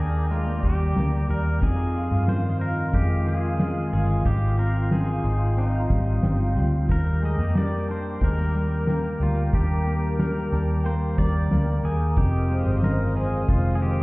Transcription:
Already playing: D#2 A#3 D4 D5 G5 A#5
0.00 G#4
0.30 G#3 F4, closed hi-hat
0.47 A#3
0.63 D#2 G3 G4, kick, closed hi-hat
0.96 D2 A#3, snare, closed hi-hat
1.29 D#2 G3 A#4, closed hi-hat
1.61 F2 D#4 F4 G#4 F5 C6, kick, closed hi-hat
1.95 closed hi-hat
2.11 G2
2.28 D#3 C5, snare, closed hi-hat
2.60 D#4 A#4, closed hi-hat
2.93 F2 G#3 G4, kick, closed hi-hat
3.26 D#3 G#4, closed hi-hat
3.59 G#3, snare, closed hi-hat
3.92 G1 D#3 G#4, closed hi-hat
4.25 G#1 D#4 G4 G5, kick, closed hi-hat
4.58 C4 A#4, closed hi-hat
4.91 G#4, snare, closed hi-hat
5.24 G#1 D#4, closed hi-hat
5.57 C4 D#4, closed hi-hat
5.74 F5
5.80 A#5
5.90 G#1 G3, kick, closed hi-hat
6.23 G1 C4, snare, closed hi-hat
6.55 D2 G3, closed hi-hat
6.89 D#2 A#4 D6, kick, closed hi-hat
7.22 G#3 D#5, closed hi-hat
7.38 F2 A#3
7.55 G3 D5, snare, closed hi-hat
7.88 D4 C5, closed hi-hat
8.21 D#2 G#3 A#4, kick, closed hi-hat
8.38 A#3
8.55 G3, closed hi-hat
8.87 A#3, snare, closed hi-hat
9.20 D2 G3 F4, closed hi-hat
9.53 D#2 D4 G4, kick, closed hi-hat
9.86 A#3, closed hi-hat
10.19 G3 A#4, snare, closed hi-hat
10.52 D#2 D4, closed hi-hat
10.83 A#3 C5 G5, closed hi-hat
11.18 D#2 G3 D5, kick, closed hi-hat
11.51 D2 A#3, snare, closed hi-hat
11.83 D#2 G#4, closed hi-hat
12.17 F1 F2 D#4 G4 C5 D#5 F5 D#6, kick, closed hi-hat
12.50 G#3, closed hi-hat
12.66 G1
12.82 D#3 A#4, snare, closed hi-hat
13.16 D#4 G#4, closed hi-hat
13.49 F1 G#3 F4, kick, closed hi-hat
13.75 G#4
13.82 D#3 G4, closed hi-hat

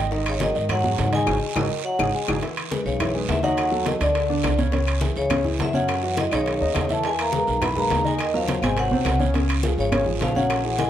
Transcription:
Already playing: G#1
0.11 D#3 D#4 D#5, high bongo, high conga, long guiro
0.26 C#3 C#5, high conga, high timbale, claves
0.40 D#3 F#3 F#4 G#4 D#5, high bongo, high conga, high timbale, low timbale, short guiro
0.55 G#2 D#3 D#4 D#5, short guiro
0.69 F#3 F#5, high bongo, high conga, low conga, high timbale, long guiro, claves
0.84 F#3 F#4 G#4, high conga, low conga
0.98 G#2, high bongo, low bongo, high conga, high timbale, low timbale, short guiro
1.12 D#3 G#3 D#4 D#5 G#5, high bongo, high conga, high timbale, short guiro
1.26 G#1 D#4 F#4 G#4, low bongo, high conga, high timbale, long guiro, claves
1.55 G#1 D#3 D#4 F#4 G#4 D#5, low bongo, high conga, high timbale, long guiro, claves
1.85 F#3 F#5
1.99 G#1 D#4 F#4 G#4, low bongo, high conga, high timbale, long guiro, claves
2.13 G#3 G#5
2.28 G#1 D#4 F#4 G#4, low bongo, high conga, high timbale, long guiro, claves
2.42 E3 E4 E5, high bongo, high timbale, long guiro
2.57 high conga, high timbale, claves
2.71 G#3 G#4 B4, high bongo, high conga, low timbale, short guiro
2.86 B1 C#3 C#5, high conga, short guiro
3.00 E3 E4 E5, high bongo, high conga, low conga, high timbale, long guiro, claves
3.14 G#3 G#4 B4, high conga
3.29 D#2 E3 E5, high bongo, low bongo, high conga, high timbale, low timbale, short guiro
3.43 D#3 F#3 D#4 D#5 F#5, high conga, short guiro
3.57 high bongo, high conga, high timbale, long guiro, claves
3.71 F#3 F#4 A4, high bongo, high conga
3.86 D#3 F#3 F#4 A4 D#5, high bongo, high conga, high timbale, low timbale, short guiro
4.00 D2 D3 D4 D5, high bongo, high timbale, short guiro, claves
4.15 high bongo, high conga, high timbale, long guiro
4.29 D3 D4 D5, high bongo, high conga
4.44 C#2, high bongo, low bongo, high conga, high timbale, low timbale, short guiro, claves
4.58 C#3 C#4 C#5, high conga, short guiro
4.72 C#3 C#4 C#5, high bongo, high conga, high timbale, long guiro
4.87 high conga, high timbale, claves
5.01 E3 E4 G#4, high bongo, high conga, low timbale, short guiro
5.16 C#2 C#3 C#5, short guiro
5.30 C#3 C#4 C#5, high bongo, high conga, low conga, high timbale, long guiro, claves
5.44 E3 E4 G#4, high conga, low conga
5.59 F#2 E3 E5, high bongo, low bongo, high conga, high timbale, low timbale, short guiro
5.73 C#3 F#3 C#4 C#5 F#5, high conga, short guiro
5.88 high bongo, high conga, high timbale, long guiro, claves
6.03 E3 E4 F#4, high bongo, high conga
6.17 D#3 E3 E4 F#4 D#5, high bongo, high conga, high timbale, low timbale, short guiro
6.31 B1 C#3 D#3 D#4 C#5 D#5, high bongo, high timbale, short guiro, claves
6.46 high bongo, high conga, high timbale, long guiro
6.60 D#2 D#3 D#4 D#5, high bongo, high conga
6.75 E2, high bongo, low bongo, high conga, high timbale, low timbale, short guiro, claves
6.89 E3 A3 E4 E5, high conga, short guiro
6.93 A5
7.04 E3 G#3 E4 G#5, high bongo, high conga, high timbale, long guiro
7.18 A#3 A#5, high conga, high timbale, claves
7.32 G#3 G#4 B4, high bongo, high conga, low timbale, short guiro
7.47 B1, high conga, short guiro
7.61 E3 B3 E4 E5 B5, high bongo, high conga, low conga, high timbale, long guiro, claves
7.76 G#3 A#3 G#4 B4 A#5, high conga, low conga
7.90 D#2, high bongo, low bongo, high conga, high timbale, low timbale, short guiro
8.04 D#3 G#3 D#4 D#5 G#5, high conga, short guiro
8.19 D#3 D#5, high bongo, high conga, high timbale, long guiro, claves
8.33 F3 F#3 F#4 A#4 F5, high bongo, high conga
8.48 F#3 F#4 A#4, high bongo, high conga, high timbale, low timbale, short guiro
8.62 G#1 C3 G#3 C4 C5 G#5, high bongo, high timbale, short guiro, claves
8.77 F#3 F#5, high bongo, high conga, high timbale, long guiro
8.91 B1 C3 C4 C5, high bongo, high conga
9.05 C#2, high bongo, low bongo, high conga, high timbale, low timbale, short guiro, claves
9.19 C#3 C#4 C#5, high conga, short guiro
9.34 C#3 C#4 C#5, high bongo, high conga, high timbale, long guiro
9.49 high conga, high timbale, claves
9.63 F3 F4 G#4, high bongo, high conga, low timbale, short guiro
9.78 G#1 C#3 C#5, high conga, short guiro
9.92 C#3 C#4 C#5, high bongo, high conga, low conga, high timbale, long guiro, claves
10.05 F3 F4 G#4, high conga, low conga
10.20 A#1 F3 F5, high bongo, low bongo, high conga, high timbale, low timbale, short guiro
10.35 C#3 F#3 C#4 C#5 F#5, high conga, short guiro
10.50 high bongo, high conga, high timbale, long guiro, claves
10.64 E3 E4 G#4, high bongo, high conga
10.79 E3 G#3 E4 G#4 G#5, high bongo, high conga, high timbale, low timbale, short guiro

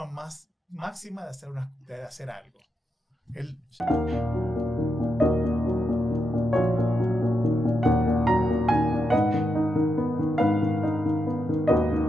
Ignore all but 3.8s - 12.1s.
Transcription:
Already playing: F3 D#4 G#4 F5 G#5
3.80 F#5
3.87 D#2 A#4 F5
4.12 A#2
4.34 F#3
4.56 A#2
4.78 D#3
5.00 A#2
5.20 D#2 F#4 A#4 D#5
5.44 A#2
5.67 F#3
5.89 A#2
6.11 D#3
6.33 A#2
6.53 A#1 F4 F#4 C#5
6.78 A#2
7.00 F#3
7.22 A#2
7.44 D#3
7.65 A#2
7.83 D#2 F#5
8.07 A#2
8.27 F#3 A#5
8.50 A#2
8.68 D#3 G#5
8.93 A#2
9.10 G#2 B4 D#5 F#5
9.34 D#3
9.55 D#4
9.76 D#3
9.97 B3
10.19 D#3
10.38 G#2 B4 F5
10.62 D#3
10.83 D#4
11.05 D#3
11.27 B3
11.49 D#3
11.67 D#2 F#4 B4 D#5
11.92 D#3

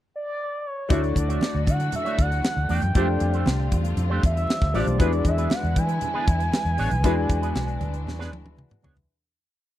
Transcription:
0.16 D5
0.66 C#5
0.89 D2 D3 F#3 A3 D4 E4 F#4 C#5 D5, kick, closed hi-hat
1.03 muted clean electric guitar stroke, closed hi-hat
1.11 C#5
1.16 D2 D5, muted clean electric guitar stroke, kick, closed hi-hat, muted conga
1.28 A3 D4 F#4 C#5, closed hi-hat
1.41 muted clean electric guitar stroke, snare, high conga
1.54 D2, muted clean electric guitar stroke
1.67 D3 F#5, kick, closed hi-hat, muted conga, low conga
1.80 muted clean electric guitar stroke, closed hi-hat
1.92 muted clean electric guitar stroke, closed hi-hat, low conga
1.96 E5
2.05 A3 D4 F#4 C#5, closed hi-hat
2.18 D2 F#5, muted clean electric guitar stroke, kick, closed hi-hat
2.31 muted clean electric guitar stroke, closed hi-hat
2.43 snare, high conga
2.56 D2, muted clean electric guitar stroke
2.69 E2 A3 D4 F#4 D5, open hi-hat
2.74 G5
2.82 F#2, muted clean electric guitar stroke, closed hi-hat, high conga
2.94 F2 G3 A3 C4 D4 F4 G4 C5, kick, closed hi-hat
3.01 A3
3.08 muted clean electric guitar stroke
3.20 F2, muted clean electric guitar stroke, closed hi-hat, muted conga
3.33 A3 D4 G4 C5, closed hi-hat
3.46 C2, muted clean electric guitar stroke, snare, high conga
3.59 muted clean electric guitar stroke
3.72 E2, kick, closed hi-hat, muted conga, low conga
3.84 muted clean electric guitar stroke, closed hi-hat
3.97 F2, muted clean electric guitar stroke, closed hi-hat, low conga
4.10 A3 D4 G4 C5
4.23 E2 E5, muted clean electric guitar stroke, kick, closed hi-hat
4.36 muted clean electric guitar stroke, closed hi-hat
4.47 snare, high conga
4.61 D2, muted clean electric guitar stroke, kick, snare
4.74 A1 A3 D4 F4 G4 C5 D5, open hi-hat
4.86 B1, muted clean electric guitar stroke, closed hi-hat, high conga
4.98 E2 E3 G#3 B3 D4 E4 F#4 G#4 B4, kick, closed hi-hat
5.13 muted clean electric guitar stroke, closed hi-hat
5.25 E2 E5, muted clean electric guitar stroke, kick, closed hi-hat, muted conga
5.37 B3 D4 G#4 B4, closed hi-hat
5.50 F#5, muted clean electric guitar stroke, snare, high conga
5.63 E2, muted clean electric guitar stroke, closed hi-hat
5.76 E3 G#5, kick, closed hi-hat, muted conga, low conga
5.89 muted clean electric guitar stroke, closed hi-hat
6.01 muted clean electric guitar stroke, closed hi-hat, low conga
6.14 B3 D4 G#4 B4
6.27 E2, muted clean electric guitar stroke, kick, closed hi-hat
6.40 muted clean electric guitar stroke, closed hi-hat
6.52 snare, high conga
6.65 E2, muted clean electric guitar stroke, closed hi-hat
6.77 A1 B3 D4 G#4 C#5, open hi-hat
6.91 B1, muted clean electric guitar stroke, closed hi-hat, high conga
7.03 E2 G#3 B3 D4 E4 F#4 G#4 B4, kick, closed hi-hat
7.16 muted clean electric guitar stroke
7.29 E2, muted clean electric guitar stroke, kick, closed hi-hat, muted conga
7.42 B3 D4 G#4 B4, closed hi-hat
7.55 B1, snare, high conga
7.67 muted clean electric guitar stroke, closed hi-hat
7.81 D2, closed hi-hat, muted conga, low conga
7.93 muted clean electric guitar stroke, closed hi-hat
8.06 E2, muted clean electric guitar stroke, snare, low conga
8.19 B3 D4 G#4 B4, snare
8.32 D2, muted clean electric guitar stroke, high tom
8.45 muted clean electric guitar stroke, high tom
8.57 mid tom, high conga
8.70 muted clean electric guitar stroke, mid tom
8.82 C#2 B3 D4 G#4 C#5, floor tom
8.96 floor tom, high conga

